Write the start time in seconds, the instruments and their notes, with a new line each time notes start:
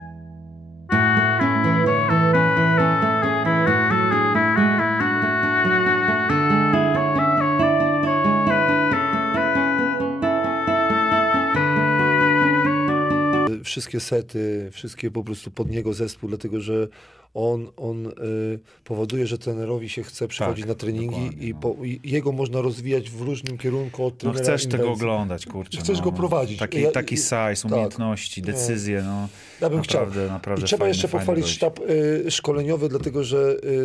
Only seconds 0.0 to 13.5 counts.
Already playing: nylon-string guitar E2 G#3 B3, oboe G#5
0.91 nylon-string guitar A2, oboe F#4
1.17 nylon-string guitar A3
1.39 nylon-string guitar C#4, oboe E4
1.64 nylon-string guitar E3
1.86 nylon-string guitar D3, oboe C#5
2.10 nylon-string guitar E3, oboe A4
2.33 nylon-string guitar C#4, oboe B4
2.57 nylon-string guitar E3
2.78 nylon-string guitar C#4, oboe A4
3.02 nylon-string guitar A3
3.23 nylon-string guitar C#4, oboe G#4
3.45 nylon-string guitar E3, oboe E4
3.66 nylon-string guitar A2, oboe F#4
3.90 nylon-string guitar F#3, oboe A4
4.11 nylon-string guitar D4, oboe G#4
4.34 nylon-string guitar A3, oboe E4
4.56 nylon-string guitar G#3, oboe F#4
4.79 nylon-string guitar A3, oboe E4
5.00 nylon-string guitar D4, oboe F#4
5.22 nylon-string guitar A3
5.43 nylon-string guitar D4
5.65 nylon-string guitar F#3
5.86 nylon-string guitar D4
6.08 nylon-string guitar A3
6.30 nylon-string guitar D3, oboe A4
6.50 nylon-string guitar G#3
6.73 nylon-string guitar E4, oboe G#4
6.94 nylon-string guitar D4, oboe C#5
7.15 nylon-string guitar C#4, oboe E5
7.37 nylon-string guitar D4, oboe C#5
7.59 nylon-string guitar E4, oboe D5
7.80 nylon-string guitar D4
8.03 nylon-string guitar E4, oboe C#5
8.24 nylon-string guitar G#3
8.47 nylon-string guitar E4
8.51 oboe B4
8.68 nylon-string guitar D4
8.91 nylon-string guitar C#3, oboe A4
9.13 nylon-string guitar A3
9.34 nylon-string guitar E4, oboe B4
9.55 nylon-string guitar C#4
9.79 nylon-string guitar B3
10.00 nylon-string guitar C#4
10.22 nylon-string guitar E4, oboe A4
10.44 nylon-string guitar C#4
10.67 nylon-string guitar E4
10.90 nylon-string guitar A3
11.12 nylon-string guitar E4
11.34 nylon-string guitar C#4
11.54 nylon-string guitar D3, oboe B4
11.76 nylon-string guitar A3
11.99 nylon-string guitar F#4
12.21 nylon-string guitar D4
12.41 nylon-string guitar C#4
12.65 nylon-string guitar D4, oboe C#5
12.88 nylon-string guitar F#4, oboe D5
13.10 nylon-string guitar D4
13.33 nylon-string guitar F#4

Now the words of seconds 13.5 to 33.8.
wszystkie sety, wszystkie po prostu pod niego zespół, dlatego że on, on y, powoduje, że trenerowi się chce przychodzić Tak, na treningi i, no. po, i jego można rozwijać w różnym kierunku od No trenera. chcesz tego oglądać, kurczę. Chcesz no. go prowadzić. Taki, Ja- taki size, tak. umiejętności, Nie. decyzje, no. Ja bym naprawdę, chciał. Naprawdę I trzeba fajny, jeszcze pochwalić sztab y, szkoleniowy, dlatego że